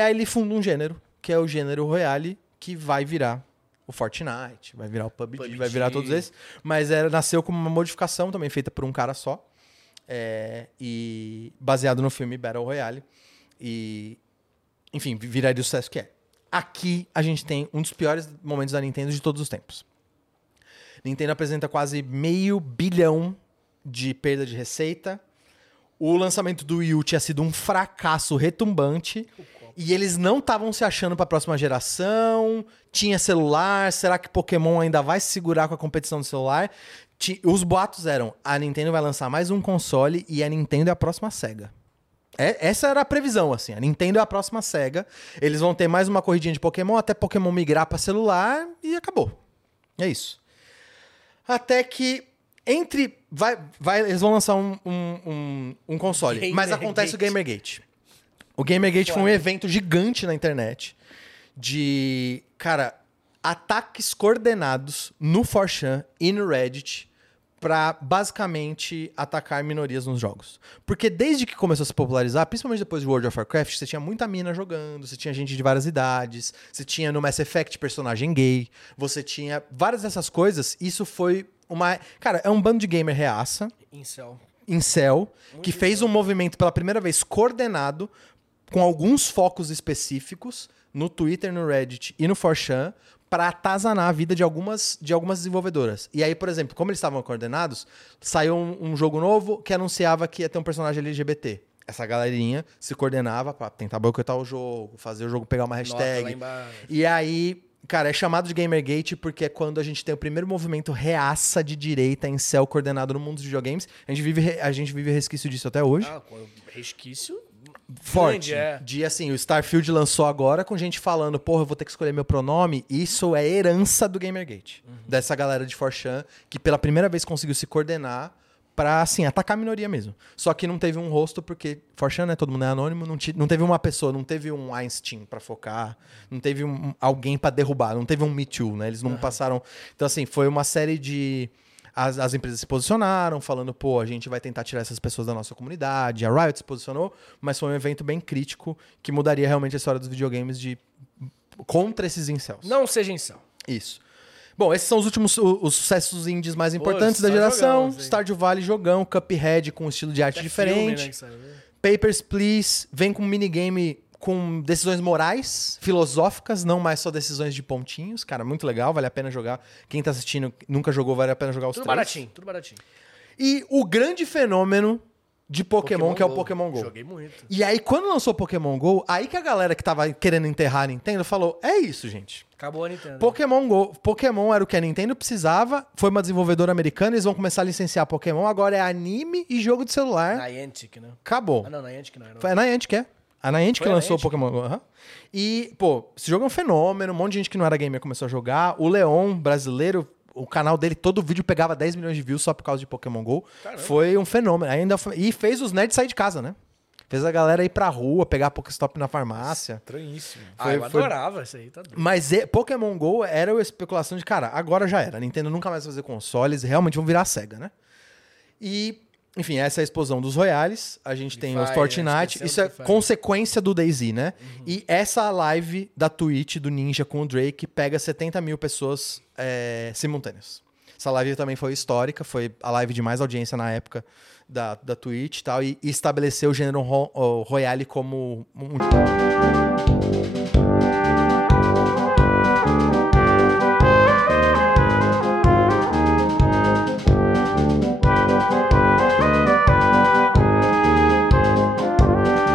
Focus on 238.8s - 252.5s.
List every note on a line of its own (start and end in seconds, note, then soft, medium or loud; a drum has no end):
238.80 238.97 F4 medium
238.80 238.94 G#4 medium
238.80 snare soft
238.91 239.05 G1 medium
238.91 239.02 G3 medium
238.91 239.02 B3 medium
238.91 240.12 G4 loud
238.91 kick medium
238.96 240.13 D4 medium
239.05 snare soft
239.17 239.25 G3 medium
239.17 239.26 B3 medium
239.17 snare soft
239.29 snare soft
239.39 239.65 D2 medium
239.39 239.50 G3 medium
239.39 239.50 B3 medium
239.39 snare soft
239.53 snare soft
239.64 239.73 G3 soft
239.64 239.74 B3 medium
239.77 snare soft
239.86 240.23 G1 medium
239.86 239.96 G3 medium
239.86 239.98 B3 soft
239.86 kick medium
240.01 snare soft
240.11 240.20 G3 soft
240.11 240.20 B3 soft
240.11 snare soft
240.22 snare soft
240.33 240.41 G3 medium
240.33 240.42 B3 medium
240.33 snare soft
240.45 snare soft
240.54 240.80 G1 loud
240.54 241.50 D4 medium
240.54 241.51 G4 medium
240.54 kick medium
240.79 240.89 G3 medium
240.79 240.88 B3 medium
240.79 snare soft
240.91 snare soft
241.02 241.28 D2 medium
241.02 snare soft
241.16 snare soft
241.27 241.37 G3 medium
241.27 241.36 B3 medium
241.27 snare soft
241.48 241.87 G1 medium
241.48 241.72 G4 medium
241.48 241.73 B4 medium
241.48 kick medium
241.62 snare soft
241.73 241.82 G3 medium
241.73 241.83 B3 medium
241.73 241.97 G4 medium
241.73 241.95 B4 medium
241.73 snare soft
241.85 snare soft
241.94 242.04 G3 medium
241.94 242.04 B3 medium
241.94 242.02 G#4 medium
241.94 242.01 C5 medium
241.94 snare soft
241.99 242.07 G4 soft
241.99 242.06 B4 medium
242.05 242.17 G#4 medium
242.05 242.18 C5 medium
242.16 242.43 G1 medium
242.16 242.65 G4 medium
242.16 242.65 B4 loud
242.16 kick medium
242.43 242.52 G3 medium
242.43 242.52 B3 medium
242.43 snare soft
242.55 snare soft
242.63 242.91 D2 medium
242.63 242.90 D4 medium
242.63 242.92 G#4 medium
242.63 snare soft
242.79 snare soft
242.88 242.99 G3 medium
242.88 243.00 B3 medium
242.88 243.10 D#4 medium
242.88 243.13 G4 medium
242.88 snare soft
243.11 243.50 G1 medium
243.11 243.55 D4 medium
243.11 243.56 G4 loud
243.11 kick medium
243.26 snare soft
243.37 243.46 G3 medium
243.37 243.46 B3 medium
243.37 snare soft
243.48 snare soft
243.57 243.68 G3 medium
243.57 243.68 B3 medium
243.57 243.81 G4 medium
243.57 243.83 B4 loud
243.57 snare soft
243.79 244.06 G#1 medium
243.79 244.07 G#4 medium
243.79 244.09 C5 loud
243.79 kick medium
244.06 244.15 G#3 medium
244.06 244.16 C4 medium
244.06 244.29 B4 medium
244.06 244.28 D5 loud
244.06 snare soft
244.17 snare soft
244.27 244.55 D#2 medium
244.27 244.56 C5 medium
244.27 244.56 D#5 medium
244.27 snare soft
244.42 snare soft
244.54 244.64 G#3 medium
244.54 244.63 C4 medium
244.54 244.78 G#4 medium
244.54 244.79 C5 loud
244.54 snare soft
244.75 245.13 G#1 medium
244.75 244.99 G#4 medium
244.75 245.02 B4 loud
244.75 kick medium
244.89 snare soft
244.99 245.10 G#3 medium
244.99 245.10 C4 medium
244.99 245.23 G#4 medium
244.99 245.22 C5 medium
244.99 snare soft
245.11 snare soft
245.21 245.31 G#3 medium
245.21 245.32 C4 medium
245.21 245.45 F4 medium
245.21 245.46 G#4 medium
245.21 snare soft
245.43 245.71 G#1 medium
245.43 245.71 C4 medium
245.43 245.71 F4 loud
245.43 kick medium
245.69 245.78 G#3 medium
245.69 245.79 C4 soft
245.69 245.87 D#4 medium
245.69 245.88 G4 medium
245.69 snare soft
245.80 snare soft
245.86 245.92 G4 soft
245.86 245.92 B4 medium
245.90 246.18 D#2 medium
245.90 246.39 D#4 medium
245.90 246.23 G#4 medium
245.90 snare soft
246.05 snare soft
246.17 246.26 G#3 soft
246.17 246.27 C4 soft
246.17 snare soft
246.28 snare soft
246.37 246.77 G#1 medium
246.37 246.88 D#4 medium
246.37 246.86 G#4 medium
246.37 kick medium
246.52 snare soft
246.63 246.72 G#3 soft
246.63 246.73 C4 medium
246.63 snare soft
246.74 snare soft
246.85 246.94 G#3 soft
246.85 246.95 C4 medium
246.85 snare soft
246.98 snare soft
247.06 247.33 G1 loud
247.06 247.74 D4 medium
247.06 247.73 G4 medium
247.06 kick medium
247.32 247.42 G3 soft
247.32 247.42 B3 soft
247.32 snare soft
247.44 snare soft
247.54 247.81 D2 medium
247.54 snare soft
247.68 snare soft
247.80 247.90 G3 medium
247.80 247.91 B3 medium
247.80 snare soft
248.02 248.40 G1 medium
248.02 248.25 G4 medium
248.02 248.25 B4 medium
248.02 kick medium
248.15 snare soft
248.26 248.36 G3 medium
248.26 248.37 B3 medium
248.26 248.52 G4 medium
248.26 248.53 B4 medium
248.26 snare soft
248.39 snare soft
248.49 248.58 G3 medium
248.49 248.58 B3 medium
248.49 248.72 G#4 medium
248.49 248.74 C5 medium
248.49 snare soft
248.69 248.96 G1 medium
248.69 249.00 G4 medium
248.69 249.01 B4 loud
248.69 kick medium
248.96 249.06 G3 medium
248.96 249.05 B3 medium
248.96 249.22 G#4 medium
248.96 249.23 C5 loud
248.96 snare soft
249.08 snare soft
249.18 249.45 D2 medium
249.18 249.45 B4 medium
249.18 snare soft
249.22 249.48 D#5 loud
249.33 snare soft
249.43 249.54 G3 medium
249.43 249.53 B3 medium
249.43 249.68 B4 medium
249.43 249.70 D5 medium
249.43 snare soft
249.66 250.04 G1 medium
249.66 250.29 G4 medium
249.66 250.30 B4 loud
249.66 kick medium
249.80 snare soft
249.91 250.00 G3 medium
249.91 250.00 B3 medium
249.91 snare soft
250.03 snare soft
250.13 250.22 G3 medium
250.13 250.22 B3 medium
250.13 snare soft
250.29 250.36 G4 medium
250.29 250.39 B4 medium
250.34 250.61 G#1 loud
250.34 251.31 D#4 medium
250.34 251.32 G#4 loud
250.34 kick medium
250.61 250.70 G#3 medium
250.61 250.70 C4 medium
250.61 snare soft
250.72 snare soft
250.83 251.10 D#2 medium
250.83 snare soft
250.96 snare soft
251.09 251.18 G#3 medium
251.09 251.19 C4 medium
251.09 snare soft
251.31 251.68 G#1 medium
251.31 251.54 G#4 medium
251.31 251.54 C5 medium
251.31 kick loud
251.43 snare soft
251.55 251.64 G#3 medium
251.55 251.64 C4 medium
251.55 251.80 G#4 medium
251.55 251.82 C5 medium
251.55 snare soft
251.77 251.86 G#3 medium
251.77 251.87 C4 medium
251.77 252.00 D4 medium
251.77 252.03 F4 medium
251.77 snare soft
251.99 252.25 G1 medium
251.99 252.06 D4 medium
251.99 252.08 G4 medium
251.99 kick loud
252.06 252.16 D4 medium
252.06 252.16 F4 medium
252.15 252.54 D4 medium
252.15 252.54 G4 medium
252.24 252.34 G3 medium
252.24 252.34 B3 medium
252.24 snare soft
252.35 snare soft
252.46 252.54 D2 medium
252.46 snare soft